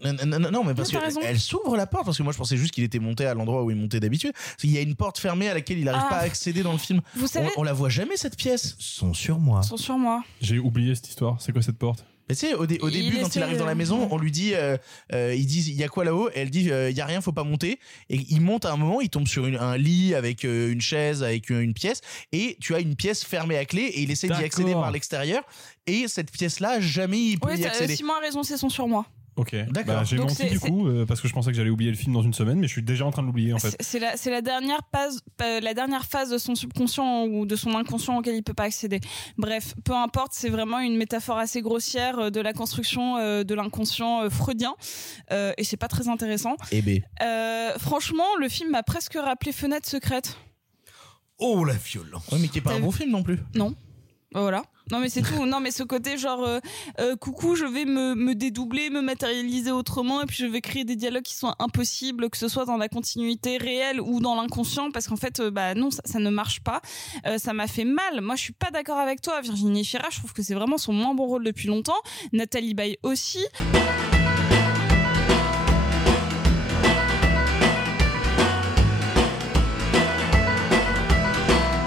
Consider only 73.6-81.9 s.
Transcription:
73.60 A1 A3 C#4 E4
73.73 E2 E3 A3 C#4 E4 E5, snare, ride
73.88 B4
73.98 A3 C#4 E4 A4, snare, ride
74.12 F#2 A2 E3 A3 C#4 E4 E5, kick, ride
74.26 B4
74.37 A3 C#4 E4 A4, ride
74.51 A2 E3 A3 C#4 E4 E5, snare, ride
74.65 B4
74.75 A3 C#4 E4, ride
74.80 G4
74.89 E1 E2 B2 E3 G#3 B3 E4 E5, kick, ride
75.05 B4
75.14 E1 E3 G#3 B3 E4 G4, ride
75.29 B1 E3 G#3 E4, snare, ride
75.33 B3 E4
75.53 G#3 B3 E4, ride
75.57 E3
75.67 C#2 E2 B2 E3 G#3 B3 E4, kick, ride
75.92 E3 G#3 B3 E4, ride
76.06 E2 E3 G#3 B3, kick, snare, ride
76.11 E4
76.30 E3 G#3 B3 E4, ride
76.45 E1 E2 B2 E3 G#3 B3 E4, kick, ride
76.69 E1 E3 G#3 B3 E4, ride
76.83 B1 E3 G#3 B3 E4 E5, snare, ride
76.98 B4
77.08 E3 G#3 B3 E4 G4, snare, ride
77.22 C#2 E2 B2 E3 G#3 B3 E4 E5, kick, ride
77.36 B4
77.47 E3 G#3 B3 E4 G4, ride
77.60 A#1 E3 G#3 B3 E4 E5, snare, ride
77.76 B4
77.85 E3 G#3 B3 E4 G4, ride
77.99 B1 B2 D#3 A3 B3 F#4 D5, kick, ride
78.15 B4
78.23 B1 B3 F#4, ride
78.27 A3 G4
78.38 F#2 D#3 A3 B3 F#4, snare, ride
78.63 A3 B3 F#4, ride
78.76 G#2 B2 D#3 A3 B3 F#4, kick, ride
79.01 A3 B3 F#4, ride
79.16 B1 D#3 A3 B3 F#4, kick, snare, ride
79.40 A3 B3 F#4, ride
79.54 A1 A2 E3 A3 C#4 E4, kick, ride
79.78 A1 A3 C#4 E4, ride
79.92 E2 E3 A3 C#4 E4 E5, snare, ride
80.08 B4
80.17 A3 C#4 E4, snare, ride
80.22 A4
80.32 F#2 A2 E3 A3 C#4 E4 E5, kick, ride
80.47 B4
80.56 A3 C#4 E4, ride
80.60 A4
80.70 F#1 E3 A3 C#4 E4 E5, snare, ride
80.86 B4
80.95 A3 C#4 E4 G4, ride
81.09 E1 E2 B2 E3 G#3 B3 E4 E5, kick, ride
81.24 B4
81.33 E1 E3 G#3 B3 E4, ride
81.37 G4
81.48 B1 E3 G#3 B3 E4, snare, ride
81.71 E3 G#3 B3 E4, ride

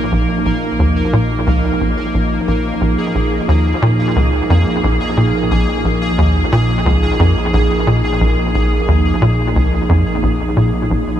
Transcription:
Already playing: A#1 F3 A#3 D#4 G#4 A#4 C#5
0.12 A#1
0.46 A#1
0.79 D#2
1.13 A#2
1.47 C#2
1.81 A#1
2.14 A#1
2.48 A#1
2.81 A#1 G#4
3.15 A#1
3.48 D#2
3.82 A#2
4.16 C#2
4.50 F2
4.84 A#1
5.17 A#2
5.51 A#1
5.85 A#1
6.18 D#2
6.52 A#2
6.86 C#2
7.19 F2
7.53 A#1
7.87 A#2
8.21 A#1
8.55 A#1
8.88 D#2
9.22 A#2
9.56 C#2
9.89 F2
10.23 A#1
10.57 A#2
10.91 A#1

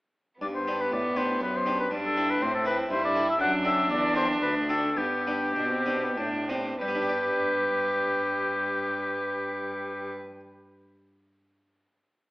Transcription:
0.40 G2 B3 D5
0.55 C5
0.67 B3 D4 G4
0.81 B4
0.92 A2 D5
1.16 B3 D4 G4 C5
1.40 F#2 B4
1.56 C5
1.66 B3 D4 G4
1.80 B4
1.91 G2 D4
2.05 A4
2.17 C4 E4 A4
2.30 B4
2.41 A2 C4 C5
2.55 A4
2.65 C4 E4 A4 B4
2.90 G2 E4 C5
3.05 D5
3.15 C4 E4 A4
3.30 E5
3.40 F#2 D4 F#5
3.65 C4 D4 A4 E5
3.90 E2 D5
4.15 C4 D4 A4 C5
4.42 D2 B4
4.69 C4 D4 F#4 A4
4.96 G2 B3 G4
5.27 B3 D4 G4
5.54 B2 D4
5.69 C4
5.86 B3 D4 G4
6.03 B3
6.17 A2 D4
6.49 B3 C4 D4 G4
6.81 G2 G3 G4 B4
6.88 B3
6.95 D4
7.02 G4
7.09 D5

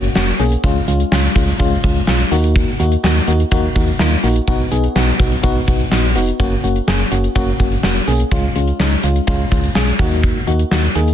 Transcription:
0.04 closed hi-hat
0.15 F1 A#3 C#4 F#4, snare
0.39 B1 A#3 C#4 G#4, open hi-hat
0.52 closed hi-hat
0.64 C#2 G#3 C#4 F4, kick, closed hi-hat
0.88 C#2 G#3 C#4 F4, closed hi-hat
1.00 closed hi-hat
1.12 C#2 G#3 C#4 F4, snare
1.36 C#2 G#3 C#4 F4, kick, closed hi-hat
1.48 closed hi-hat
1.59 C#2 G#3 C#4 F4, kick, closed hi-hat
1.84 C#2 G#3 C#4 F4, kick, closed hi-hat
1.96 closed hi-hat
2.07 B1 G#3 C#4 F4, snare
2.32 D#2 A#3 D#4 F#4, open hi-hat
2.44 closed hi-hat
2.56 kick, closed hi-hat
2.80 D#2 A#3 D#4 F#4, closed hi-hat
2.92 closed hi-hat
3.04 D#2 A#3 D#4 F#4, snare
3.27 D#2 A#3 D#4 F#4, closed hi-hat
3.40 closed hi-hat
3.51 D#2 A#3 D#4 F#4, kick, closed hi-hat
3.75 D#2 A#3 D#4 F#4, kick, closed hi-hat
3.88 closed hi-hat
3.99 D#2 A#3 D#4 F4, snare
4.23 A#1 A#3 D#4 F#4, open hi-hat
4.36 closed hi-hat
4.48 B1 B3 D#4 F#4, kick, closed hi-hat
4.71 B1 B3 D#4 G#4, closed hi-hat
4.84 closed hi-hat
4.96 B1 B3 D#4 F#4, snare
5.19 B1 B3 D#4 F#4, kick, closed hi-hat
5.32 closed hi-hat
5.43 B1 B3 D#4 F#4, kick, closed hi-hat
5.68 B1 B3 D#4 F#4, kick, closed hi-hat
5.80 closed hi-hat
5.92 A#1 B3 D#4 F#4, snare
6.16 F1 B3 D#4 F#4, open hi-hat
6.28 closed hi-hat
6.40 F#1 A#3 C#4 F#4, kick, closed hi-hat
6.64 F#1 A#3 C#4 F#4, closed hi-hat
6.76 closed hi-hat
6.88 F#1 A#3 C#4 G#4, snare
7.12 F#1 A#3 C#4 F#4, closed hi-hat
7.24 closed hi-hat
7.35 F#1 A#3 C#4 F#4, kick, closed hi-hat
7.60 F#1 A#3 C#4 F#4, kick, closed hi-hat
7.72 closed hi-hat
7.83 F1 A#3 C#4 F#4, snare
8.07 B1 A#3 C#4 G#4, open hi-hat
8.20 closed hi-hat
8.32 C#2 G#3 C#4 F4, kick, closed hi-hat
8.56 C#2 G#3 C#4 F4, closed hi-hat
8.68 closed hi-hat
8.79 C#2 G#3 C#4 D#4, snare
9.03 C#2 G#3 C#4 F4, closed hi-hat
9.16 closed hi-hat
9.27 C#2 G#3 C#4 F4, kick, closed hi-hat
9.51 C#2 G#3 C#4 F4, kick, closed hi-hat
9.64 closed hi-hat
9.75 B1 G#3 C#4 G#4, snare
9.99 D#2 A#3 D#4 F#4, kick, open hi-hat
10.12 closed hi-hat
10.23 kick, closed hi-hat
10.47 D#2 A#3 D#4 F#4, closed hi-hat
10.59 closed hi-hat
10.71 D#2 A#3 D#4 F#4, snare
10.95 D#2 A#3 D#4 G#4, closed hi-hat
11.08 closed hi-hat

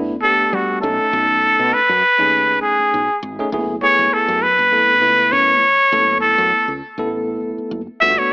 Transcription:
Already playing: G2 A3 B3 D4 E4
0.23 D2 A3 B3 D4 G4 A4
0.53 G3 F#4
0.81 B1 A3 C#4 D#4 A4
1.13 B1
1.59 B2
1.73 B4, muted fretless electric bass stroke
1.89 F#2
2.18 D#2 A3 C#4 D#4 G#4
2.62 B1 G#4
2.79 muted fretless electric bass stroke
2.94 B1
3.23 G#1
3.39 A3 C#4 D#4 G#4
3.52 F#1 A3 B3 E4 G#4
3.82 A3 B3 E4 G#4 C#5
3.99 F#1
4.13 A4, muted fretless electric bass stroke
4.28 F#2
4.42 B4
4.59 F#1
4.72 A3 B3 E4 A4
5.01 C#2 A3 B3 E4 B4
5.32 F#2 C#5
5.62 A1
5.92 F#1 A3 B3 E4 A4
6.21 A4
6.38 F#2
6.52 muted fretless electric bass stroke
6.68 C#2
6.98 A1 A3 B3 E4 A4
7.42 F#1
7.58 muted fretless electric bass stroke
7.71 F#1
8.01 G1 A3 B3 D4 F#4 E5
8.18 C#5

